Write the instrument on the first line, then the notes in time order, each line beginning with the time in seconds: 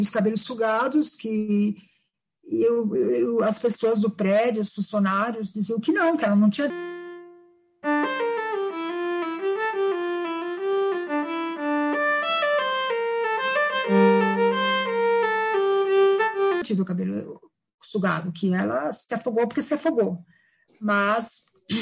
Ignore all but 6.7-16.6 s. viola
Already playing: F4
7.84 D4
8.03 C5
8.20 A#4
8.37 A4
8.55 G4
8.72 E4
8.89 F4
9.22 E4
9.42 G4
9.58 A4
9.76 G4
9.92 F4
10.25 E4
10.42 F4
10.60 G4
10.92 F4
11.10 D4
11.25 E4
11.59 D4
11.93 D5
12.25 E5
12.42 D5
12.59 C5
12.90 A#4
13.24 A4
13.40 C5
13.55 D5
13.72 C5
13.87 G3 A#4
14.21 A4
14.37 A#4
14.54 C5
14.88 A#4
15.22 A4
15.55 G4
15.87 G4
16.19 A4
16.36 G4
16.52 F4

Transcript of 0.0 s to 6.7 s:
os cabelos sugados, que eu, eu, as pessoas do prédio, os funcionários, diziam que não, que ela não tinha